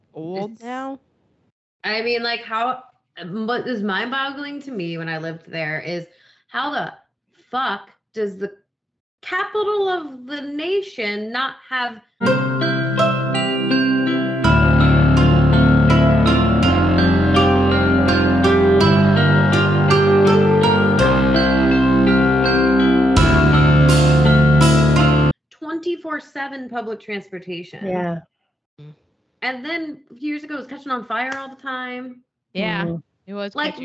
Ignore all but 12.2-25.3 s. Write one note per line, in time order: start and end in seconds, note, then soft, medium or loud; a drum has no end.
12.20 14.40 G4 medium
12.20 12.62 F6 soft
12.25 14.07 C3 soft
12.25 14.42 C3 medium
12.25 14.42 E3 medium
12.25 14.42 G3 medium
12.25 16.58 C4 medium
12.25 12.99 C5 medium
12.61 14.06 E4 soft
12.61 13.35 G6 medium
12.98 14.44 C5 soft
12.98 13.67 E5 medium
13.34 14.44 G4 soft
13.34 13.71 F7 soft
13.71 14.44 C4 soft
13.71 14.44 G6 soft
14.07 14.44 E4 soft
14.44 16.59 D1 soft
14.44 16.26 D2 soft
14.44 16.61 D3 medium
14.44 18.77 F3 medium
14.44 16.61 A3 medium
14.44 18.77 D4 medium
14.44 15.16 E4 medium
14.44 14.80 F6 medium
14.80 16.24 D3 soft
14.80 15.53 E6 soft
15.17 15.86 F4 soft
15.53 16.62 A3 soft
15.53 16.26 F6 soft
15.89 16.62 A2 soft
15.89 16.27 E4 soft
16.26 16.62 D3 soft
16.26 16.61 F4 medium
16.26 16.99 E6 medium
16.62 18.77 F1 medium
16.62 18.44 F2 soft
16.62 18.79 C3 medium
16.62 23.14 G3 medium
16.62 17.31 F4 medium
16.62 18.78 G4 medium
16.98 18.43 G3 soft
16.98 17.71 G6 medium
17.34 18.80 F4 medium
17.34 18.08 G4 medium
17.71 18.81 C4 soft
17.71 18.08 F6 soft
18.08 18.81 F3 soft
18.08 18.44 F4 soft
18.08 18.80 G6 medium
18.44 19.16 G3 soft
18.44 18.80 G4 medium
18.80 20.95 G1 medium
18.80 20.62 G2 soft
18.80 20.98 A#2 medium
18.80 20.98 D3 medium
18.80 20.98 D4 medium
18.80 19.53 E4 medium
18.80 23.14 G4 medium
18.80 19.17 G6 medium
19.16 20.60 A#3 soft
19.16 19.90 F6 medium
19.52 19.90 F4 medium
19.52 20.99 G4 soft
19.89 20.98 D4 soft
19.89 20.27 G4 medium
19.89 20.63 G6 soft
20.25 20.99 G3 soft
20.25 20.63 A4 medium
20.61 20.99 A#3 soft
20.61 20.98 A#4 medium
20.61 21.36 F6 medium
20.98 23.14 C2 medium
20.98 22.80 C3 soft
20.98 23.17 C3 medium
20.98 23.16 E3 medium
20.98 25.31 C4 medium
20.98 22.77 C5 medium
21.34 22.78 E4 soft
21.34 22.09 G6 medium
21.71 23.17 C5 medium
22.07 23.17 G4 soft
22.07 22.45 F6 soft
22.44 23.17 C4 soft
22.44 23.18 G6 soft
22.80 23.17 E4 soft
23.16 24.99 D2 soft
23.16 25.31 D2 medium
23.16 25.31 D3 medium
23.16 25.31 F3 medium
23.16 25.31 A3 medium
23.16 23.88 E4 medium
23.16 23.54 F6 medium
23.16 kick medium
23.16 closed hi-hat soft
23.53 24.98 D3 soft
23.53 24.27 E6 medium
23.89 24.60 F4 medium
23.89 closed hi-hat soft
24.25 25.31 A3 soft
24.25 24.99 F6 soft
24.61 25.31 A2 soft
24.61 24.96 E4 medium
24.61 closed hi-hat soft
24.96 25.31 D3 soft
24.96 25.31 F4 medium
25.00 25.31 E6 soft